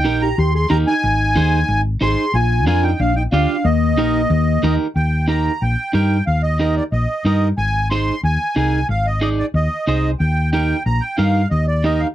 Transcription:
Already playing: D#4 G5
0.04 A#1 D#4 G4 A#4
0.22 G4 A#5
0.38 D#2 G4 C6
0.55 G#4 C6
0.70 D#2 D#4 G4 A#4 A#5
0.87 D#4 G#5
1.04 G#1
1.36 D#2 D#4 G#4 C5
1.68 G#1
2.01 G#1 D#4 G#4 C5 C6
2.34 A#1 F4 G#5
2.66 F2 D4 F4 A#4 G#5
2.83 D#4 G5
2.99 A#1 D4 F5
3.16 D#4 G5
3.32 D2 D4 F4 G4 F5
3.65 D#2 A#3 D#5
3.98 A#1 D#4 G4 A#4
4.30 D#2
4.63 D#2 D#4 G4 A#4
4.96 D#2 G5
5.28 D#4 G4 A#4 A#5
5.62 A#1 G5
5.93 G2 D#4 G4 A#4 G5
6.27 D#2 F5
6.43 D#5
6.59 D#4 G4 A#4 D#5
6.76 D5
6.92 A#1 D#5
7.25 G2 D#4 G4 A#4 D#5
7.57 G#1 G#5
7.90 D#4 G#4 C5 C6
8.23 D#2 G#5
8.56 C2 D#4 G#4 A#4 G#5
8.89 G#1 F5
9.07 D#5
9.21 D#4 G#4 D5 D#5
9.39 D5
9.54 D#2 D#5
9.87 C2 D#4 G#4 C5 D#5
10.19 D#2 G5
10.52 D#4 G4 A#4 G5
10.86 A#1 A#5
11.01 G5
11.17 G2 D#4 G4 A#4 F5
11.51 D#2 D#5
11.67 D5
11.84 D#4 G4 A#4 D#5
12.00 F5

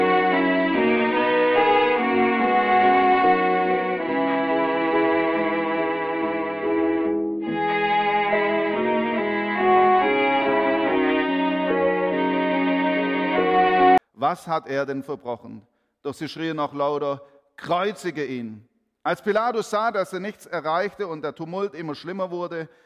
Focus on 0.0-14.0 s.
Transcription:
Already playing: C#3 F#3 C#4 D#4 F#4 A#4
0.32 C#4 E4
0.73 B1 A#3 D#4
1.15 B3
1.56 D#4 G#4 A#4
1.96 F#2 A#3 F#4
2.39 G#3 B3
2.81 F#2
3.21 F#3 D#4 A#4
3.65 B3
4.06 C#2 E3 E4
4.50 G#3
4.92 E4 G#4
5.35 G#2
5.78 G#3
6.21 G#2
6.62 E4 G#4
7.05 G#3
7.46 E2 G#3 G#4
7.89 G#3
8.32 E4 G#4 D#5
8.73 B2 A#3 D#4
9.16 G#3 E4
9.58 B2 F#4
10.01 C#3 D#4 G#4
10.43 G#3 E4
10.85 F#2 D#3 D#4
11.28 F#3 C#4
11.68 C#4 D#4 A#4
12.12 C#3 D#4
12.53 C#4
12.95 C#3
13.36 D#4 F#4 A#4
13.79 C#4

